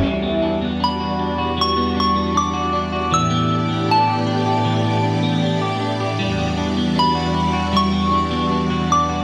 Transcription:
0.00 0.57 E3 medium
0.00 1.57 G3 medium
0.00 0.12 A3 medium
0.00 0.12 C#4 medium
0.00 0.57 E4 loud
0.00 0.57 G4 medium
0.06 3.10 E2 medium
0.06 3.11 E3 medium
0.06 3.10 G3 medium
0.06 3.10 F#4 medium
0.06 9.24 D5 medium
0.22 0.61 B3 soft
0.42 0.80 D4 soft
0.61 1.76 B3 soft
0.80 1.19 D4 soft
0.80 1.56 B5 medium
1.00 1.37 F#4 medium
1.19 1.96 D4 soft
1.38 2.52 F#4 medium
1.58 3.11 G3 medium
1.58 1.99 C#6 medium
1.77 2.15 B3 soft
1.97 2.34 D4 medium
1.97 2.38 C#6 medium
2.16 3.30 B3 soft
2.34 2.72 D4 medium
2.34 3.16 D6 medium
2.54 2.91 F#4 medium
2.73 3.50 D4 medium
2.92 3.20 F#4 medium
3.11 6.18 A2 medium
3.11 4.65 E3 medium
3.11 9.24 E3 medium
3.11 6.17 B3 medium
3.11 6.17 G4 medium
3.11 3.92 E6 medium
3.30 3.68 B3 medium
3.50 3.88 D4 soft
3.69 4.84 B3 soft
3.88 4.26 D4 soft
3.88 5.79 A5 medium
4.08 4.46 G4 medium
4.27 5.03 D4 medium
4.46 5.61 G4 medium
4.65 6.19 E3 medium
4.85 5.23 B3 soft
5.03 5.42 D4 medium
5.23 6.38 B3 soft
5.42 5.80 D4 medium
5.61 6.00 G4 medium
5.80 6.57 D4 medium
6.00 7.15 G4 medium
6.19 9.24 E2 medium
6.19 7.72 G3 medium
6.19 9.24 G3 medium
6.19 9.24 F#4 medium
6.38 6.76 B3 medium
6.58 6.96 D4 soft
6.77 7.92 B3 soft
6.96 7.33 D4 medium
6.96 7.77 B5 medium
7.15 7.52 F#4 medium
7.34 8.11 D4 soft
7.53 8.69 F#4 medium
7.73 9.24 G3 medium
7.73 8.94 C#6 medium
7.92 8.31 B3 soft
8.11 8.50 D4 medium
8.31 9.24 B3 medium
8.51 8.90 D4 medium
8.70 9.08 F#4 medium
8.90 9.24 D4 medium
8.90 9.24 D6 medium
9.09 9.24 F#4 medium

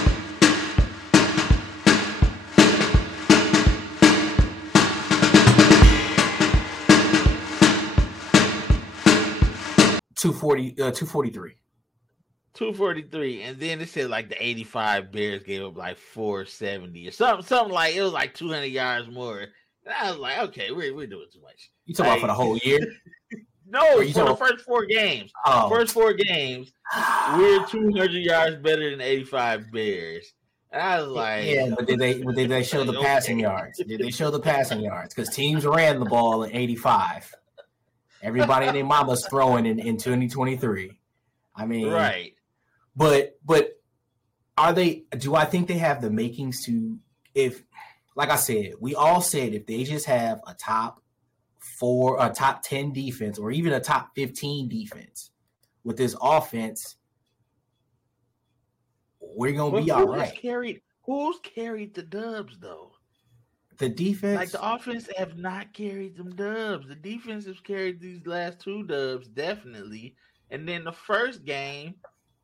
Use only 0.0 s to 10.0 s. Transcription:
0.06 brush sweep soft
0.06 kick soft
0.42 snare medium
0.42 hi-hat pedal medium
0.78 brush sweep soft
0.78 kick soft
1.14 snare medium
1.14 hi-hat pedal medium
1.37 snare soft
1.50 brush sweep soft
1.50 kick soft
1.87 snare medium
1.87 hi-hat pedal medium
2.22 brush sweep soft
2.22 kick soft
2.58 snare medium
2.58 hi-hat pedal medium
2.81 snare soft
2.94 brush sweep soft
2.94 kick soft
3.30 snare medium
3.30 hi-hat pedal medium
3.53 snare soft
3.66 brush sweep soft
3.66 kick soft
4.02 snare medium
4.02 hi-hat pedal medium
4.39 brush sweep soft
4.39 kick soft
4.75 snare medium
4.75 hi-hat pedal soft
5.11 snare soft
5.22 snare soft
5.34 snare medium
5.47 hi-hat pedal medium
5.47 mid tom medium
5.58 snare medium
5.70 snare medium
5.82 brush sweep soft
5.82 kick medium
5.82 crash medium
6.18 snare medium
6.18 hi-hat pedal medium
6.40 snare soft
6.54 brush sweep soft
6.54 kick soft
6.89 snare medium
6.89 hi-hat pedal medium
7.13 snare soft
7.26 brush sweep soft
7.26 kick soft
7.62 snare medium
7.62 hi-hat pedal medium
7.98 brush sweep soft
7.98 kick soft
8.34 snare medium
8.34 hi-hat pedal medium
8.70 brush sweep soft
8.70 kick soft
9.06 snare medium
9.06 hi-hat pedal medium
9.42 brush sweep soft
9.42 kick soft
9.78 snare medium
9.78 hi-hat pedal medium

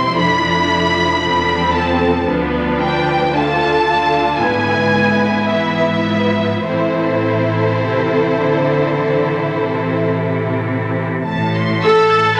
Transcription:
0.00 0.13 E1 medium
0.00 0.13 E2 medium
0.00 0.17 G3 soft
0.00 0.17 C4 medium
0.00 1.19 E4 medium
0.00 0.14 C5 soft
0.00 0.17 C6 medium
0.16 1.23 F1 medium
0.16 1.22 F2 medium
0.16 2.23 F3 medium
0.16 1.22 D4 medium
0.16 1.20 A4 medium
0.16 1.72 B5 medium
1.21 2.28 E1 medium
1.21 2.27 E2 medium
1.21 2.27 C4 medium
1.21 1.75 D4 medium
1.21 2.26 A4 medium
1.74 2.28 C4 medium
1.74 2.27 A5 medium
2.26 4.36 D2 medium
2.26 4.37 D2 medium
2.26 3.32 F3 medium
2.26 2.80 B3 medium
2.26 3.33 D4 medium
2.26 3.35 B4 medium
2.79 3.32 D4 medium
2.79 3.31 G5 medium
3.33 5.49 D3 medium
3.33 4.38 D4 medium
3.33 3.88 F4 medium
3.33 4.41 A4 medium
3.33 4.41 A5 medium
3.89 4.41 F4 medium
4.39 6.65 G#1 medium
4.39 6.65 G#2 medium
4.39 4.92 B3 medium
4.39 6.64 E4 medium
4.39 5.48 B4 medium
4.39 5.49 G#5 medium
4.93 6.61 B3 medium
5.49 6.06 E3 medium
5.49 6.63 B4 medium
5.49 6.63 E5 medium
6.06 6.64 F3 soft
6.64 11.04 A1 medium
6.64 7.69 A2 medium
6.64 11.04 E3 soft
6.64 11.04 C4 soft
6.64 11.03 E4 medium
6.64 11.07 A4 medium
6.64 10.09 C5 medium
7.82 8.37 C3 medium
8.40 9.56 D3 medium
9.56 11.24 C3 medium
11.27 12.20 A1 medium
11.27 12.19 A2 medium
11.27 11.53 A5 medium
11.55 11.83 C6 medium
11.83 12.34 A4 loud
11.83 12.34 A5 medium
11.83 12.10 E6 medium
12.10 12.37 A6 medium
12.36 12.40 B5 loud

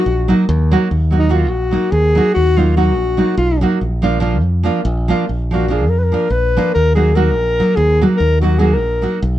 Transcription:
0.00 0.49 F#4 loud
0.06 0.32 A#1 medium
0.28 0.44 F#3 medium
0.28 0.44 A#3 medium
0.28 0.44 D#4 medium
0.28 0.45 F#4 medium
0.49 0.75 D#2 loud
0.71 0.87 F#3 medium
0.71 0.87 A#3 medium
0.71 0.87 D#4 medium
0.71 0.88 F#4 medium
0.91 1.49 D#2 medium
1.11 1.26 F#3 medium
1.11 1.27 A#3 soft
1.11 1.27 D#4 medium
1.11 1.27 F#4 medium
1.18 1.34 D#4 medium
1.29 1.45 F#3 medium
1.29 1.45 A#3 medium
1.29 1.45 D#4 medium
1.29 1.51 F4 medium
1.29 1.45 F#4 medium
1.49 1.75 A#1 medium
1.49 1.93 F#4 medium
1.71 1.88 F#3 medium
1.71 1.88 A#3 medium
1.71 1.88 D#4 medium
1.71 1.89 F#4 medium
1.92 2.19 D#2 medium
1.92 2.33 G#4 medium
2.15 2.31 F#3 medium
2.15 2.32 A#3 soft
2.15 2.32 D#4 medium
2.15 2.33 F#4 medium
2.34 2.95 D#2 medium
2.34 2.59 F#4 loud
2.56 2.72 F#3 medium
2.56 2.72 A#3 medium
2.56 2.73 D#4 medium
2.56 2.76 F4 medium
2.56 2.73 F#4 medium
2.76 2.91 F#3 medium
2.76 2.92 A#3 soft
2.76 2.91 D#4 medium
2.76 3.35 F#4 medium
2.76 2.92 F#4 medium
2.95 3.21 A#1 medium
3.17 3.33 F#3 medium
3.17 3.34 A#3 medium
3.17 3.34 D#4 medium
3.17 3.34 F#4 medium
3.37 3.64 B1 loud
3.37 3.61 F4 medium
3.61 3.77 F#3 medium
3.61 3.78 A#3 medium
3.61 3.78 D#4 medium
3.61 3.78 F#4 medium
3.81 4.40 A#1 medium
4.02 4.17 F3 medium
4.02 4.18 A#3 medium
4.02 4.18 D4 medium
4.02 4.18 F4 medium
4.20 4.36 F3 medium
4.20 4.36 A#3 medium
4.20 4.36 D4 medium
4.20 4.37 F4 medium
4.40 4.67 F2 medium
4.63 4.79 F3 medium
4.63 4.80 A#3 medium
4.63 4.80 D4 medium
4.63 4.80 F4 medium
4.85 5.11 A#1 loud
5.08 5.24 F3 medium
5.08 5.24 A#3 medium
5.08 5.24 D4 medium
5.08 5.25 F4 medium
5.29 5.87 A#1 medium
5.51 5.65 F3 medium
5.51 5.66 A#3 medium
5.51 5.66 D4 medium
5.51 5.66 F4 medium
5.51 5.74 F#4 medium
5.68 5.83 F3 medium
5.68 5.84 A#3 medium
5.68 5.84 D4 medium
5.68 5.84 F4 medium
5.73 5.91 G#4 medium
5.87 6.13 F2 medium
5.87 6.00 A#4 medium
5.99 6.05 B4 medium
6.04 6.33 A#4 medium
6.12 6.27 F3 medium
6.12 6.27 A#3 soft
6.12 6.28 D4 medium
6.12 6.28 F4 medium
6.30 6.57 A#1 medium
6.30 6.73 B4 medium
6.57 6.71 F3 medium
6.57 6.71 A#3 medium
6.57 6.71 D4 medium
6.57 6.72 F4 medium
6.74 7.34 D#2 medium
6.74 6.94 A#4 medium
6.95 7.10 F#3 soft
6.95 7.11 A#3 medium
6.95 7.11 D#4 medium
6.95 7.11 F#4 medium
6.95 7.16 G#4 medium
7.15 7.29 F#3 medium
7.15 7.30 A#3 medium
7.15 7.30 D#4 medium
7.15 7.30 F#4 medium
7.15 7.77 A#4 medium
7.34 7.60 A#1 medium
7.60 7.74 F#3 medium
7.60 7.74 A#3 medium
7.60 7.74 D#4 soft
7.60 7.75 F#4 medium
7.75 8.03 D#2 medium
7.75 8.01 G#4 medium
8.01 8.17 F#3 medium
8.01 8.16 A#3 medium
8.01 8.17 D#4 soft
8.01 8.17 F#4 medium
8.16 8.78 D#2 medium
8.16 8.39 A#4 medium
8.41 8.57 F#3 medium
8.41 8.57 A#3 medium
8.41 8.57 D#4 medium
8.41 8.61 F#4 medium
8.41 8.58 F#4 medium
8.59 8.75 F#3 medium
8.59 8.75 A#3 medium
8.59 8.75 D#4 medium
8.59 8.75 F#4 medium
8.59 8.75 G#4 medium
8.74 9.21 A#4 medium
8.78 9.05 A#1 medium
9.02 9.18 F#3 medium
9.02 9.18 A#3 medium
9.02 9.19 D#4 medium
9.02 9.19 F#4 medium
9.22 9.39 B1 medium

